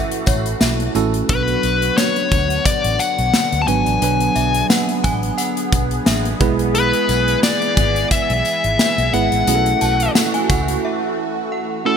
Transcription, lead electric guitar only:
1.30 1.97 B4 medium
1.98 2.65 C#5 medium
2.66 3.01 D5 loud
3.00 3.63 F#5 loud
3.62 3.67 A5 medium
3.67 4.66 G#5 loud
6.75 7.39 B4 medium
7.43 8.07 D5 medium
8.12 9.17 E5 loud
9.13 10.12 F#5 loud
11.86 11.95 A4 medium

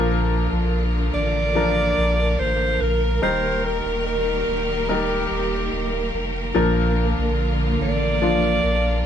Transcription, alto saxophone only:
1.14 2.41 D5 loud
2.39 2.83 C5 medium
2.81 3.22 A#4 medium
3.23 3.66 C5 medium
3.65 4.06 A#4 medium
4.06 4.85 A#4 medium
4.90 6.10 G4 medium
7.82 9.06 D5 loud

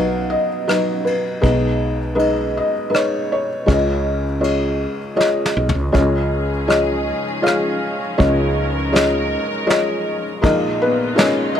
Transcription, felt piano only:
0.00 1.38 B1 soft
0.00 1.38 B2 soft
0.00 0.68 F#3 medium
0.00 0.67 D#4 medium
0.00 0.68 B4 medium
0.00 0.30 D#5 medium
0.00 1.45 F5 medium
0.00 1.45 F#5 medium
0.30 0.66 D#5 medium
0.67 1.24 F#3 medium
0.67 1.24 D#4 medium
0.67 1.03 B4 medium
0.67 1.24 D#5 medium
1.05 1.40 B4 medium
1.41 3.64 B1 medium
1.41 3.64 B2 medium
1.41 1.98 G#3 medium
1.41 1.98 D#4 medium
1.41 1.98 B4 medium
1.41 1.98 D#5 medium
2.15 2.73 G#3 medium
2.15 2.73 D#4 medium
2.15 2.73 B4 medium
2.15 2.56 D#5 medium
2.57 2.88 D#5 medium
2.90 3.47 G#3 medium
2.90 3.48 D#4 medium
2.90 3.48 B4 medium
2.90 3.47 D#5 medium
2.95 3.31 C#5 medium
3.32 3.65 C#5 medium
3.66 5.90 C#2 medium
3.66 5.90 C#3 medium
3.66 4.23 G#3 medium
3.66 4.23 F4 medium
3.66 4.24 C#5 medium
3.66 3.70 D#5 medium
3.71 5.55 G#4 medium
3.71 4.40 D#5 medium
4.41 4.99 G#3 medium
4.41 4.98 F4 medium
4.41 4.99 C#5 medium
4.41 4.99 D#5 medium
5.16 5.74 G#3 medium
5.16 5.74 F4 medium
5.16 5.74 C#5 medium
5.16 5.74 D#5 medium
5.92 8.14 C#2 medium
5.92 8.14 C#3 medium
5.92 6.50 G#3 medium
5.92 6.50 F4 medium
5.92 6.50 C#5 medium
5.92 6.50 D#5 medium
6.68 7.25 G#3 medium
6.68 7.25 F4 medium
6.68 7.25 C#5 medium
6.68 7.25 D#5 medium
7.42 7.99 G#3 medium
7.42 7.99 F4 medium
7.42 7.99 C#5 medium
7.42 8.00 F5 medium
8.18 10.38 C#2 medium
8.18 10.38 C#3 medium
8.18 8.74 G#3 medium
8.18 8.74 F4 medium
8.18 8.74 C#5 medium
8.18 8.74 D#5 medium
8.92 9.49 G#3 medium
8.92 9.49 F4 medium
8.92 9.49 C#5 medium
8.92 9.49 D#5 medium
9.66 10.23 G#3 medium
9.66 10.23 F4 medium
9.66 10.23 C#5 medium
9.66 10.23 D#5 medium
10.42 11.60 A#1 medium
10.42 11.60 A#2 medium
10.42 10.98 G#3 medium
10.42 10.79 A#3 medium
10.42 10.44 D#4 medium
10.42 10.79 D#4 medium
10.42 10.44 F4 medium
10.42 10.98 A#4 medium
10.42 10.98 D#5 medium
10.46 10.79 F4 medium
10.82 11.16 B3 medium
10.82 11.20 B4 loud
11.15 11.60 G#3 medium
11.15 11.55 D#4 medium
11.15 11.60 F4 medium
11.15 11.60 A#4 medium
11.15 11.56 C#5 loud
11.15 11.54 D#5 medium
11.20 11.53 C#4 medium
11.55 11.60 D#5 loud

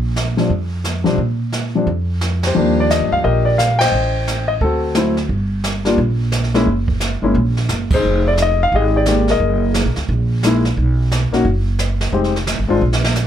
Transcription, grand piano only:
0.37 0.49 F3 medium
0.37 0.49 G3 soft
0.37 0.50 C4 soft
0.37 0.50 D4 medium
1.04 1.17 F3 medium
1.04 1.17 G3 medium
1.04 1.18 C4 medium
1.04 1.18 D4 medium
1.75 1.86 F3 soft
1.75 1.87 G3 soft
1.75 1.87 C4 soft
1.75 1.87 D4 medium
2.47 3.10 G4 medium
2.47 2.81 C5 medium
2.55 3.51 F3 medium
2.55 3.51 G3 medium
2.55 3.52 A#3 medium
2.55 3.52 D4 medium
2.80 2.91 D5 medium
2.91 3.13 D#5 medium
3.12 3.17 F5 loud
3.24 3.89 G4 medium
3.24 3.89 A#4 medium
3.24 3.47 D#5 medium
3.45 3.59 D5 medium
3.58 3.79 F5 medium
3.79 4.45 C5 medium
3.79 4.45 D#5 medium
3.79 4.44 G5 loud
4.48 4.53 D#5 medium
4.61 4.94 C4 medium
4.61 5.27 F#4 medium
4.61 4.93 A4 medium
4.95 5.15 F#3 medium
4.95 5.15 A3 medium
4.95 5.15 C4 medium
4.95 5.16 E4 medium
5.85 5.97 G3 medium
5.85 5.97 A#3 medium
5.85 5.97 D4 medium
5.85 5.98 F4 medium
6.54 6.66 G#3 medium
6.54 6.66 A#3 medium
6.54 6.66 C#4 medium
6.54 6.66 E4 medium
7.23 7.34 G#3 medium
7.23 7.34 A#3 medium
7.23 7.35 C#4 medium
7.23 7.35 E4 medium
7.94 8.58 D#4 medium
7.94 8.57 G#4 medium
7.94 8.25 C5 medium
8.28 8.33 D5 medium
8.42 8.61 D#5 loud
8.63 8.74 F5 loud
8.75 8.95 G4 medium
8.75 8.95 G#4 medium
8.75 8.96 D#5 medium
8.96 9.07 G4 medium
8.96 9.29 G#4 medium
8.96 9.31 D5 medium
9.07 9.26 G#3 soft
9.07 9.26 A#3 soft
9.07 9.27 D#4 soft
9.07 9.27 G4 medium
9.30 9.94 G#4 medium
9.30 9.93 A#4 medium
9.30 9.73 D#5 medium
10.44 10.63 G#3 medium
10.44 10.64 A#3 medium
10.44 10.64 D#4 medium
10.44 10.64 E4 medium
11.33 11.44 A#3 medium
11.33 11.44 C#4 medium
11.33 11.45 D#4 medium
11.33 11.45 F#4 medium
12.12 12.33 G#3 medium
12.12 12.33 C4 medium
12.12 12.33 D#4 medium
12.12 12.34 G4 medium
12.68 12.80 G#3 medium
12.68 12.80 C4 medium
12.68 12.81 D4 medium
12.68 12.81 F4 medium

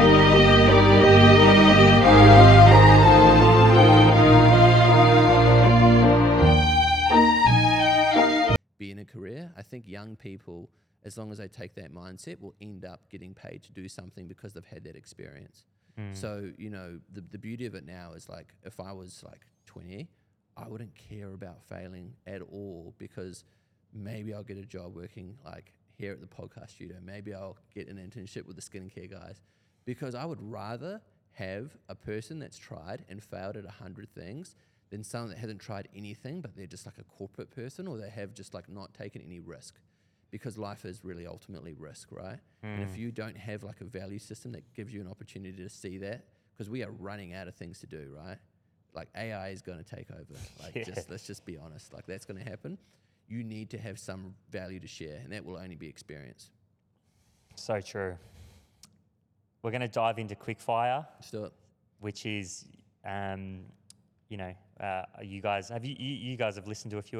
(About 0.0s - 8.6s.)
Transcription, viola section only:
0.00 0.32 G3 soft
0.00 0.32 D#4 soft
0.35 0.69 A#3 soft
0.35 0.69 G4 soft
0.69 1.02 G3 soft
0.69 1.02 D#4 soft
1.02 1.35 A#3 soft
1.02 1.35 G4 soft
1.36 1.67 G3 soft
1.36 1.67 D#4 soft
1.70 2.03 A#3 soft
1.70 2.03 G4 soft
2.03 2.34 D#3 soft
2.03 2.34 D#4 soft
2.37 2.71 F3 soft
2.37 2.71 C4 soft
2.71 3.05 D#3 soft
2.71 3.05 D#4 soft
3.06 3.38 D#3 soft
3.06 3.38 D#4 soft
3.41 3.77 F3 soft
3.41 3.77 C4 soft
3.77 4.13 D#3 soft
3.77 4.12 D#4 soft
4.13 4.49 D#3 soft
4.13 4.49 D#4 soft
4.52 4.90 F3 soft
4.52 4.90 F4 soft
4.90 5.28 D#3 soft
4.90 5.28 D#4 soft
5.28 5.63 F3 soft
5.28 5.63 D4 soft
5.65 6.03 A#3 soft
5.65 6.03 F4 soft
6.04 6.41 F3 soft
6.04 6.41 D4 soft
7.13 7.39 A#3 soft
7.13 7.39 D#4 soft
8.17 8.43 A#3 soft
8.17 8.43 D#4 soft

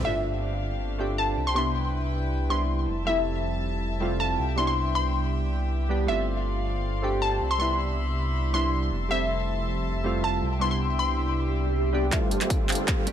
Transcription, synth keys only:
0.03 0.96 A3 medium
0.03 0.97 C4 medium
0.03 0.97 D4 medium
0.07 0.98 F4 medium
0.98 1.35 A3 medium
0.98 1.36 C4 medium
0.98 1.36 D4 medium
0.98 1.36 G4 medium
1.54 2.47 G3 medium
1.54 2.48 B3 medium
1.54 2.48 D4 medium
1.58 2.49 E4 medium
2.49 2.86 G3 medium
2.49 2.87 B3 medium
2.49 2.87 D4 medium
2.49 2.87 E4 medium
3.05 3.98 G3 medium
3.05 3.99 A3 medium
3.05 3.99 C4 medium
3.09 4.00 E4 medium
4.00 4.37 G3 medium
4.00 4.38 A3 medium
4.00 4.38 C4 medium
4.00 4.38 F4 medium
4.56 5.49 G3 medium
4.56 5.50 B3 medium
4.56 5.50 D4 medium
4.56 5.51 E4 medium
5.89 6.06 G3 medium
5.89 6.06 B3 medium
5.89 6.07 D4 medium
5.89 6.07 G4 medium
6.07 7.00 A3 medium
6.07 7.01 C4 medium
6.07 7.01 D4 medium
6.07 7.02 F4 medium
7.02 7.39 A3 medium
7.02 7.40 C4 medium
7.02 7.40 D4 medium
7.02 7.40 G4 medium
7.58 8.51 G3 medium
7.58 8.51 B3 medium
7.58 8.52 D4 medium
7.62 8.53 E4 medium
8.53 8.90 G3 medium
8.53 8.90 B3 medium
8.53 8.91 D4 medium
8.53 8.91 E4 medium
9.09 10.02 G3 medium
9.09 10.02 A3 medium
9.09 10.03 C4 medium
9.13 10.04 E4 medium
10.04 10.41 G3 medium
10.04 10.41 A3 medium
10.04 10.42 C4 medium
10.04 10.42 F4 medium
10.59 11.53 G3 medium
10.59 11.53 B3 medium
10.59 11.54 D4 medium
10.63 11.55 E4 medium
11.93 12.10 G3 medium
11.93 12.10 B3 medium
11.93 12.10 D4 medium
11.93 12.11 G4 medium
12.11 13.04 A3 medium
12.11 13.04 C4 medium
12.11 13.05 D4 medium
12.11 13.06 F4 medium
13.06 13.12 A3 medium
13.06 13.12 C4 medium
13.06 13.12 D4 medium
13.06 13.12 G4 medium

